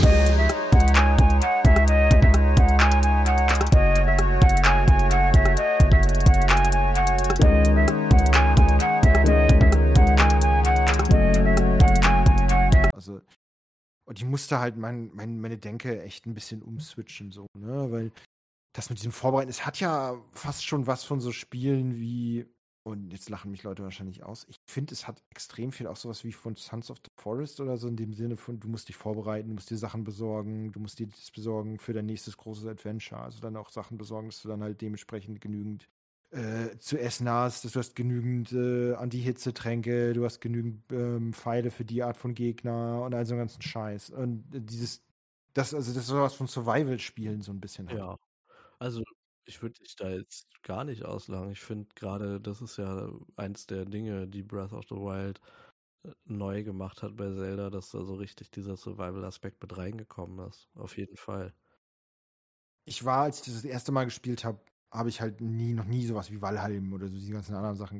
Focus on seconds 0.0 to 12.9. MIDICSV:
0, 0, Header, 1, 6, 480
1, 0, Start_track
1, 0, Tempo, 461538
1, 32, Time_signature, 4, 2, 24, 8
1, 13421, End_track
2, 0, Start_track
2, 0, Title_t, "Flute"
2, 0, Program_c, 0, 73
2, 32, Note_on_c, 0, 75, 102
2, 371, Note_off_c, 0, 75, 0
2, 392, Note_on_c, 0, 76, 78
2, 506, Note_off_c, 0, 76, 0
2, 753, Note_on_c, 0, 78, 88
2, 980, Note_off_c, 0, 78, 0
2, 992, Note_on_c, 0, 80, 87
2, 1220, Note_off_c, 0, 80, 0
2, 1232, Note_on_c, 0, 80, 80
2, 1459, Note_off_c, 0, 80, 0
2, 1473, Note_on_c, 0, 78, 88
2, 1700, Note_off_c, 0, 78, 0
2, 1711, Note_on_c, 0, 76, 91
2, 1939, Note_off_c, 0, 76, 0
2, 1952, Note_on_c, 0, 75, 118
2, 2290, Note_off_c, 0, 75, 0
2, 2313, Note_on_c, 0, 76, 68
2, 2426, Note_off_c, 0, 76, 0
2, 2671, Note_on_c, 0, 78, 85
2, 2899, Note_off_c, 0, 78, 0
2, 2912, Note_on_c, 0, 80, 93
2, 3139, Note_off_c, 0, 80, 0
2, 3151, Note_on_c, 0, 80, 86
2, 3379, Note_off_c, 0, 80, 0
2, 3392, Note_on_c, 0, 78, 87
2, 3619, Note_off_c, 0, 78, 0
2, 3873, Note_on_c, 0, 75, 103
2, 4211, Note_off_c, 0, 75, 0
2, 4232, Note_on_c, 0, 76, 73
2, 4346, Note_off_c, 0, 76, 0
2, 4591, Note_on_c, 0, 78, 98
2, 4819, Note_off_c, 0, 78, 0
2, 4832, Note_on_c, 0, 80, 101
2, 5060, Note_off_c, 0, 80, 0
2, 5072, Note_on_c, 0, 80, 76
2, 5299, Note_off_c, 0, 80, 0
2, 5313, Note_on_c, 0, 78, 86
2, 5540, Note_off_c, 0, 78, 0
2, 5552, Note_on_c, 0, 76, 87
2, 5779, Note_off_c, 0, 76, 0
2, 5793, Note_on_c, 0, 75, 119
2, 6131, Note_off_c, 0, 75, 0
2, 6153, Note_on_c, 0, 76, 73
2, 6266, Note_off_c, 0, 76, 0
2, 6512, Note_on_c, 0, 78, 81
2, 6739, Note_off_c, 0, 78, 0
2, 6753, Note_on_c, 0, 80, 96
2, 6980, Note_off_c, 0, 80, 0
2, 6994, Note_on_c, 0, 80, 84
2, 7220, Note_off_c, 0, 80, 0
2, 7233, Note_on_c, 0, 78, 82
2, 7460, Note_off_c, 0, 78, 0
2, 7712, Note_on_c, 0, 75, 96
2, 8051, Note_off_c, 0, 75, 0
2, 8072, Note_on_c, 0, 76, 78
2, 8186, Note_off_c, 0, 76, 0
2, 8433, Note_on_c, 0, 78, 88
2, 8660, Note_off_c, 0, 78, 0
2, 8673, Note_on_c, 0, 80, 92
2, 8900, Note_off_c, 0, 80, 0
2, 8913, Note_on_c, 0, 80, 80
2, 9140, Note_off_c, 0, 80, 0
2, 9154, Note_on_c, 0, 78, 91
2, 9380, Note_off_c, 0, 78, 0
2, 9392, Note_on_c, 0, 76, 92
2, 9619, Note_off_c, 0, 76, 0
2, 9633, Note_on_c, 0, 75, 117
2, 9971, Note_off_c, 0, 75, 0
2, 9993, Note_on_c, 0, 76, 69
2, 10106, Note_off_c, 0, 76, 0
2, 10352, Note_on_c, 0, 78, 84
2, 10579, Note_off_c, 0, 78, 0
2, 10592, Note_on_c, 0, 80, 92
2, 10819, Note_off_c, 0, 80, 0
2, 10832, Note_on_c, 0, 80, 84
2, 11059, Note_off_c, 0, 80, 0
2, 11072, Note_on_c, 0, 78, 87
2, 11300, Note_off_c, 0, 78, 0
2, 11553, Note_on_c, 0, 75, 110
2, 11891, Note_off_c, 0, 75, 0
2, 11911, Note_on_c, 0, 76, 73
2, 12025, Note_off_c, 0, 76, 0
2, 12270, Note_on_c, 0, 78, 96
2, 12499, Note_off_c, 0, 78, 0
2, 12511, Note_on_c, 0, 80, 103
2, 12739, Note_off_c, 0, 80, 0
2, 12751, Note_on_c, 0, 80, 75
2, 12979, Note_off_c, 0, 80, 0
2, 12992, Note_on_c, 0, 78, 88
2, 13219, Note_off_c, 0, 78, 0
2, 13232, Note_on_c, 0, 76, 88
2, 13421, Note_off_c, 0, 76, 0
2, 13421, End_track
3, 0, Start_track
3, 0, Title_t, "Accordion"
3, 0, Program_c, 1, 21
3, 33, Note_on_c, 1, 56, 86
3, 34, Note_on_c, 1, 63, 74
3, 34, Note_on_c, 1, 73, 92
3, 3834, Note_off_c, 1, 56, 0
3, 3835, Note_off_c, 1, 63, 0
3, 3835, Note_off_c, 1, 73, 0
3, 3873, Note_on_c, 1, 73, 92
3, 3874, Note_on_c, 1, 57, 85
3, 3874, Note_on_c, 1, 66, 76
3, 7675, Note_off_c, 1, 57, 0
3, 7675, Note_off_c, 1, 66, 0
3, 7712, Note_on_c, 1, 56, 83
3, 7712, Note_on_c, 1, 63, 73
3, 11514, Note_off_c, 1, 56, 0
3, 11514, Note_off_c, 1, 63, 0
3, 11553, Note_on_c, 1, 57, 82
3, 11554, Note_on_c, 1, 66, 77
3, 13421, Note_off_c, 1, 57, 0
3, 13421, Note_off_c, 1, 66, 0
3, 13421, Note_off_c, 1, 73, 0
3, 13421, End_track
4, 0, Start_track
4, 0, Title_t, "Grand piano"
4, 0, Program_c, 2, 0
4, 0, Control_c, 2, 64, 127
4, 44, Control_c, 2, 64, 0
4, 7689, Note_on_c, 2, 51, 66
4, 7705, Note_on_c, 2, 56, 62
4, 7720, Note_on_c, 2, 61, 60
4, 7736, Note_on_c, 2, 68, 76
4, 7881, Control_c, 2, 64, 127
4, 9582, Note_off_c, 2, 51, 0
4, 9590, Note_off_c, 2, 56, 0
4, 9598, Note_off_c, 2, 61, 0
4, 9606, Note_off_c, 2, 68, 0
4, 9608, Note_on_c, 2, 51, 69
4, 9624, Note_on_c, 2, 56, 67
4, 9639, Note_on_c, 2, 61, 62
4, 9655, Note_on_c, 2, 68, 78
4, 11502, Note_off_c, 2, 51, 0
4, 11510, Note_off_c, 2, 56, 0
4, 11518, Note_off_c, 2, 61, 0
4, 11526, Note_off_c, 2, 68, 0
4, 11531, Note_on_c, 2, 54, 74
4, 11547, Note_on_c, 2, 57, 69
4, 11563, Note_on_c, 2, 61, 67
4, 11566, Control_c, 2, 64, 0
4, 11578, Note_on_c, 2, 69, 75
4, 11725, Control_c, 2, 64, 127
4, 13421, Note_off_c, 2, 54, 0
4, 13421, Note_off_c, 2, 57, 0
4, 13421, Note_off_c, 2, 61, 0
4, 13421, Note_off_c, 2, 69, 0
4, 13421, End_track
5, 0, Start_track
5, 0, Title_t, "808-style bass"
5, 0, Program_c, 3, 38
5, 34, Note_on_c, 3, 37, 114
5, 494, Note_off_c, 3, 37, 0
5, 754, Note_on_c, 3, 37, 106
5, 1214, Note_off_c, 3, 37, 0
5, 1233, Note_on_c, 3, 37, 104
5, 1463, Note_off_c, 3, 37, 0
5, 1713, Note_on_c, 3, 37, 105
5, 2173, Note_off_c, 3, 37, 0
5, 2193, Note_on_c, 3, 37, 104
5, 2308, Note_off_c, 3, 37, 0
5, 2313, Note_on_c, 3, 37, 100
5, 2659, Note_off_c, 3, 37, 0
5, 2674, Note_on_c, 3, 37, 108
5, 3832, Note_off_c, 3, 37, 0
5, 3873, Note_on_c, 3, 30, 111
5, 4564, Note_off_c, 3, 30, 0
5, 4594, Note_on_c, 3, 30, 102
5, 5054, Note_off_c, 3, 30, 0
5, 5073, Note_on_c, 3, 30, 110
5, 5533, Note_off_c, 3, 30, 0
5, 5553, Note_on_c, 3, 30, 104
5, 5783, Note_off_c, 3, 30, 0
5, 6033, Note_on_c, 3, 30, 110
5, 6148, Note_off_c, 3, 30, 0
5, 6153, Note_on_c, 3, 30, 104
5, 6499, Note_off_c, 3, 30, 0
5, 6514, Note_on_c, 3, 30, 101
5, 7672, Note_off_c, 3, 30, 0
5, 7713, Note_on_c, 3, 37, 116
5, 8174, Note_off_c, 3, 37, 0
5, 8434, Note_on_c, 3, 37, 101
5, 8894, Note_off_c, 3, 37, 0
5, 8912, Note_on_c, 3, 37, 106
5, 9143, Note_off_c, 3, 37, 0
5, 9393, Note_on_c, 3, 37, 108
5, 9854, Note_off_c, 3, 37, 0
5, 9873, Note_on_c, 3, 37, 108
5, 9988, Note_off_c, 3, 37, 0
5, 9993, Note_on_c, 3, 37, 106
5, 10339, Note_off_c, 3, 37, 0
5, 10354, Note_on_c, 3, 37, 102
5, 11512, Note_off_c, 3, 37, 0
5, 11554, Note_on_c, 3, 30, 113
5, 12244, Note_off_c, 3, 30, 0
5, 12274, Note_on_c, 3, 30, 105
5, 12734, Note_off_c, 3, 30, 0
5, 12753, Note_on_c, 3, 30, 109
5, 13214, Note_off_c, 3, 30, 0
5, 13232, Note_on_c, 3, 30, 104
5, 13421, Note_off_c, 3, 30, 0
5, 13421, End_track
6, 0, Start_track
6, 0, Title_t, "Drums"
6, 33, Note_on_c, 9, 36, 121
6, 34, Note_on_c, 9, 42, 74
6, 34, Note_on_c, 9, 49, 109
6, 137, Note_off_c, 9, 36, 0
6, 138, Note_off_c, 9, 42, 0
6, 138, Note_off_c, 9, 49, 0
6, 274, Note_on_c, 9, 42, 80
6, 378, Note_off_c, 9, 42, 0
6, 514, Note_on_c, 9, 42, 83
6, 515, Note_on_c, 9, 37, 72
6, 618, Note_off_c, 9, 42, 0
6, 619, Note_off_c, 9, 37, 0
6, 753, Note_on_c, 9, 42, 46
6, 754, Note_on_c, 9, 36, 103
6, 834, Note_off_c, 9, 42, 0
6, 834, Note_on_c, 9, 42, 58
6, 858, Note_off_c, 9, 36, 0
6, 913, Note_off_c, 9, 42, 0
6, 913, Note_on_c, 9, 42, 76
6, 992, Note_off_c, 9, 42, 0
6, 992, Note_on_c, 9, 42, 69
6, 993, Note_on_c, 9, 39, 119
6, 1096, Note_off_c, 9, 42, 0
6, 1097, Note_off_c, 9, 39, 0
6, 1233, Note_on_c, 9, 36, 100
6, 1233, Note_on_c, 9, 42, 69
6, 1337, Note_off_c, 9, 36, 0
6, 1337, Note_off_c, 9, 42, 0
6, 1353, Note_on_c, 9, 42, 67
6, 1457, Note_off_c, 9, 42, 0
6, 1473, Note_on_c, 9, 42, 82
6, 1577, Note_off_c, 9, 42, 0
6, 1713, Note_on_c, 9, 36, 98
6, 1713, Note_on_c, 9, 42, 71
6, 1817, Note_off_c, 9, 36, 0
6, 1817, Note_off_c, 9, 42, 0
6, 1833, Note_on_c, 9, 37, 93
6, 1834, Note_on_c, 9, 42, 43
6, 1937, Note_off_c, 9, 37, 0
6, 1938, Note_off_c, 9, 42, 0
6, 1952, Note_on_c, 9, 42, 77
6, 2056, Note_off_c, 9, 42, 0
6, 2193, Note_on_c, 9, 36, 91
6, 2194, Note_on_c, 9, 42, 82
6, 2297, Note_off_c, 9, 36, 0
6, 2298, Note_off_c, 9, 42, 0
6, 2313, Note_on_c, 9, 36, 92
6, 2417, Note_off_c, 9, 36, 0
6, 2433, Note_on_c, 9, 37, 74
6, 2433, Note_on_c, 9, 42, 76
6, 2537, Note_off_c, 9, 37, 0
6, 2537, Note_off_c, 9, 42, 0
6, 2672, Note_on_c, 9, 42, 76
6, 2674, Note_on_c, 9, 36, 105
6, 2776, Note_off_c, 9, 42, 0
6, 2778, Note_off_c, 9, 36, 0
6, 2793, Note_on_c, 9, 42, 44
6, 2897, Note_off_c, 9, 42, 0
6, 2912, Note_on_c, 9, 42, 45
6, 2913, Note_on_c, 9, 39, 118
6, 3016, Note_off_c, 9, 42, 0
6, 3017, Note_off_c, 9, 39, 0
6, 3032, Note_on_c, 9, 42, 72
6, 3136, Note_off_c, 9, 42, 0
6, 3151, Note_on_c, 9, 42, 84
6, 3255, Note_off_c, 9, 42, 0
6, 3392, Note_on_c, 9, 42, 84
6, 3496, Note_off_c, 9, 42, 0
6, 3513, Note_on_c, 9, 42, 49
6, 3617, Note_off_c, 9, 42, 0
6, 3633, Note_on_c, 9, 39, 75
6, 3633, Note_on_c, 9, 42, 72
6, 3633, Note_on_c, 9, 46, 76
6, 3693, Note_off_c, 9, 42, 0
6, 3693, Note_on_c, 9, 42, 62
6, 3737, Note_off_c, 9, 39, 0
6, 3737, Note_off_c, 9, 46, 0
6, 3752, Note_on_c, 9, 37, 91
6, 3753, Note_off_c, 9, 42, 0
6, 3753, Note_on_c, 9, 42, 54
6, 3813, Note_off_c, 9, 42, 0
6, 3813, Note_on_c, 9, 42, 43
6, 3856, Note_off_c, 9, 37, 0
6, 3872, Note_off_c, 9, 42, 0
6, 3872, Note_on_c, 9, 42, 76
6, 3873, Note_on_c, 9, 36, 122
6, 3976, Note_off_c, 9, 42, 0
6, 3977, Note_off_c, 9, 36, 0
6, 4114, Note_on_c, 9, 42, 79
6, 4218, Note_off_c, 9, 42, 0
6, 4353, Note_on_c, 9, 42, 85
6, 4354, Note_on_c, 9, 37, 74
6, 4457, Note_off_c, 9, 42, 0
6, 4458, Note_off_c, 9, 37, 0
6, 4593, Note_on_c, 9, 42, 44
6, 4594, Note_on_c, 9, 36, 99
6, 4673, Note_off_c, 9, 42, 0
6, 4673, Note_on_c, 9, 42, 60
6, 4698, Note_off_c, 9, 36, 0
6, 4753, Note_off_c, 9, 42, 0
6, 4753, Note_on_c, 9, 42, 78
6, 4832, Note_off_c, 9, 42, 0
6, 4832, Note_on_c, 9, 42, 68
6, 4833, Note_on_c, 9, 39, 120
6, 4936, Note_off_c, 9, 42, 0
6, 4937, Note_off_c, 9, 39, 0
6, 5073, Note_on_c, 9, 36, 97
6, 5073, Note_on_c, 9, 42, 65
6, 5177, Note_off_c, 9, 36, 0
6, 5177, Note_off_c, 9, 42, 0
6, 5194, Note_on_c, 9, 42, 64
6, 5298, Note_off_c, 9, 42, 0
6, 5313, Note_on_c, 9, 42, 81
6, 5417, Note_off_c, 9, 42, 0
6, 5553, Note_on_c, 9, 36, 99
6, 5553, Note_on_c, 9, 42, 75
6, 5657, Note_off_c, 9, 36, 0
6, 5657, Note_off_c, 9, 42, 0
6, 5672, Note_on_c, 9, 37, 94
6, 5673, Note_on_c, 9, 42, 43
6, 5776, Note_off_c, 9, 37, 0
6, 5777, Note_off_c, 9, 42, 0
6, 5793, Note_on_c, 9, 42, 76
6, 5897, Note_off_c, 9, 42, 0
6, 6033, Note_on_c, 9, 36, 96
6, 6033, Note_on_c, 9, 42, 77
6, 6137, Note_off_c, 9, 36, 0
6, 6137, Note_off_c, 9, 42, 0
6, 6153, Note_on_c, 9, 36, 90
6, 6257, Note_off_c, 9, 36, 0
6, 6273, Note_on_c, 9, 42, 48
6, 6333, Note_off_c, 9, 42, 0
6, 6333, Note_on_c, 9, 42, 59
6, 6393, Note_off_c, 9, 42, 0
6, 6393, Note_on_c, 9, 42, 68
6, 6453, Note_off_c, 9, 42, 0
6, 6453, Note_on_c, 9, 42, 78
6, 6513, Note_off_c, 9, 42, 0
6, 6513, Note_on_c, 9, 42, 76
6, 6514, Note_on_c, 9, 36, 101
6, 6593, Note_off_c, 9, 42, 0
6, 6593, Note_on_c, 9, 42, 60
6, 6618, Note_off_c, 9, 36, 0
6, 6673, Note_off_c, 9, 42, 0
6, 6673, Note_on_c, 9, 42, 44
6, 6753, Note_off_c, 9, 42, 0
6, 6753, Note_on_c, 9, 39, 118
6, 6753, Note_on_c, 9, 42, 44
6, 6833, Note_off_c, 9, 42, 0
6, 6833, Note_on_c, 9, 42, 59
6, 6857, Note_off_c, 9, 39, 0
6, 6912, Note_off_c, 9, 42, 0
6, 6912, Note_on_c, 9, 42, 74
6, 6992, Note_off_c, 9, 42, 0
6, 6992, Note_on_c, 9, 42, 86
6, 7096, Note_off_c, 9, 42, 0
6, 7233, Note_on_c, 9, 42, 72
6, 7337, Note_off_c, 9, 42, 0
6, 7353, Note_on_c, 9, 42, 73
6, 7457, Note_off_c, 9, 42, 0
6, 7472, Note_on_c, 9, 46, 75
6, 7473, Note_on_c, 9, 42, 72
6, 7533, Note_off_c, 9, 42, 0
6, 7533, Note_on_c, 9, 42, 59
6, 7576, Note_off_c, 9, 46, 0
6, 7592, Note_on_c, 9, 37, 93
6, 7593, Note_off_c, 9, 42, 0
6, 7593, Note_on_c, 9, 42, 53
6, 7653, Note_off_c, 9, 42, 0
6, 7653, Note_on_c, 9, 42, 43
6, 7696, Note_off_c, 9, 37, 0
6, 7713, Note_off_c, 9, 42, 0
6, 7713, Note_on_c, 9, 36, 123
6, 7713, Note_on_c, 9, 42, 78
6, 7817, Note_off_c, 9, 36, 0
6, 7817, Note_off_c, 9, 42, 0
6, 7954, Note_on_c, 9, 42, 80
6, 8058, Note_off_c, 9, 42, 0
6, 8193, Note_on_c, 9, 42, 85
6, 8194, Note_on_c, 9, 37, 74
6, 8297, Note_off_c, 9, 42, 0
6, 8298, Note_off_c, 9, 37, 0
6, 8433, Note_on_c, 9, 42, 44
6, 8434, Note_on_c, 9, 36, 101
6, 8513, Note_off_c, 9, 42, 0
6, 8513, Note_on_c, 9, 42, 59
6, 8538, Note_off_c, 9, 36, 0
6, 8592, Note_off_c, 9, 42, 0
6, 8592, Note_on_c, 9, 42, 76
6, 8673, Note_off_c, 9, 42, 0
6, 8673, Note_on_c, 9, 42, 70
6, 8674, Note_on_c, 9, 39, 115
6, 8777, Note_off_c, 9, 42, 0
6, 8778, Note_off_c, 9, 39, 0
6, 8913, Note_on_c, 9, 36, 98
6, 8913, Note_on_c, 9, 42, 68
6, 9017, Note_off_c, 9, 36, 0
6, 9017, Note_off_c, 9, 42, 0
6, 9033, Note_on_c, 9, 42, 65
6, 9137, Note_off_c, 9, 42, 0
6, 9153, Note_on_c, 9, 42, 81
6, 9257, Note_off_c, 9, 42, 0
6, 9393, Note_on_c, 9, 36, 100
6, 9393, Note_on_c, 9, 42, 72
6, 9497, Note_off_c, 9, 36, 0
6, 9497, Note_off_c, 9, 42, 0
6, 9513, Note_on_c, 9, 37, 95
6, 9514, Note_on_c, 9, 42, 44
6, 9617, Note_off_c, 9, 37, 0
6, 9618, Note_off_c, 9, 42, 0
6, 9633, Note_on_c, 9, 42, 78
6, 9737, Note_off_c, 9, 42, 0
6, 9873, Note_on_c, 9, 36, 98
6, 9874, Note_on_c, 9, 42, 79
6, 9977, Note_off_c, 9, 36, 0
6, 9978, Note_off_c, 9, 42, 0
6, 9993, Note_on_c, 9, 36, 89
6, 10097, Note_off_c, 9, 36, 0
6, 10113, Note_on_c, 9, 37, 76
6, 10113, Note_on_c, 9, 42, 77
6, 10217, Note_off_c, 9, 37, 0
6, 10217, Note_off_c, 9, 42, 0
6, 10353, Note_on_c, 9, 42, 74
6, 10354, Note_on_c, 9, 36, 102
6, 10457, Note_off_c, 9, 42, 0
6, 10458, Note_off_c, 9, 36, 0
6, 10473, Note_on_c, 9, 42, 46
6, 10577, Note_off_c, 9, 42, 0
6, 10593, Note_on_c, 9, 39, 118
6, 10593, Note_on_c, 9, 42, 44
6, 10697, Note_off_c, 9, 39, 0
6, 10697, Note_off_c, 9, 42, 0
6, 10713, Note_on_c, 9, 42, 72
6, 10817, Note_off_c, 9, 42, 0
6, 10832, Note_on_c, 9, 42, 85
6, 10936, Note_off_c, 9, 42, 0
6, 11073, Note_on_c, 9, 42, 85
6, 11177, Note_off_c, 9, 42, 0
6, 11194, Note_on_c, 9, 42, 50
6, 11298, Note_off_c, 9, 42, 0
6, 11313, Note_on_c, 9, 46, 73
6, 11314, Note_on_c, 9, 39, 75
6, 11314, Note_on_c, 9, 42, 73
6, 11374, Note_off_c, 9, 42, 0
6, 11374, Note_on_c, 9, 42, 62
6, 11417, Note_off_c, 9, 46, 0
6, 11418, Note_off_c, 9, 39, 0
6, 11433, Note_on_c, 9, 37, 95
6, 11434, Note_off_c, 9, 42, 0
6, 11434, Note_on_c, 9, 42, 53
6, 11494, Note_off_c, 9, 42, 0
6, 11494, Note_on_c, 9, 42, 43
6, 11537, Note_off_c, 9, 37, 0
6, 11553, Note_off_c, 9, 42, 0
6, 11553, Note_on_c, 9, 36, 122
6, 11553, Note_on_c, 9, 42, 77
6, 11657, Note_off_c, 9, 36, 0
6, 11657, Note_off_c, 9, 42, 0
6, 11794, Note_on_c, 9, 42, 81
6, 11898, Note_off_c, 9, 42, 0
6, 12034, Note_on_c, 9, 42, 87
6, 12035, Note_on_c, 9, 37, 74
6, 12138, Note_off_c, 9, 42, 0
6, 12139, Note_off_c, 9, 37, 0
6, 12273, Note_on_c, 9, 42, 46
6, 12274, Note_on_c, 9, 36, 105
6, 12354, Note_off_c, 9, 42, 0
6, 12354, Note_on_c, 9, 42, 59
6, 12378, Note_off_c, 9, 36, 0
6, 12434, Note_off_c, 9, 42, 0
6, 12434, Note_on_c, 9, 42, 78
6, 12513, Note_off_c, 9, 42, 0
6, 12513, Note_on_c, 9, 42, 70
6, 12514, Note_on_c, 9, 39, 115
6, 12617, Note_off_c, 9, 42, 0
6, 12618, Note_off_c, 9, 39, 0
6, 12753, Note_on_c, 9, 36, 99
6, 12753, Note_on_c, 9, 42, 65
6, 12857, Note_off_c, 9, 36, 0
6, 12857, Note_off_c, 9, 42, 0
6, 12873, Note_on_c, 9, 42, 66
6, 12977, Note_off_c, 9, 42, 0
6, 12993, Note_on_c, 9, 42, 82
6, 13097, Note_off_c, 9, 42, 0
6, 13232, Note_on_c, 9, 36, 100
6, 13233, Note_on_c, 9, 42, 73
6, 13336, Note_off_c, 9, 36, 0
6, 13337, Note_off_c, 9, 42, 0
6, 13352, Note_on_c, 9, 37, 98
6, 13353, Note_on_c, 9, 42, 43
6, 13421, Note_off_c, 9, 37, 0
6, 13421, Note_off_c, 9, 42, 0
6, 13421, End_track
0, 0, End_of_file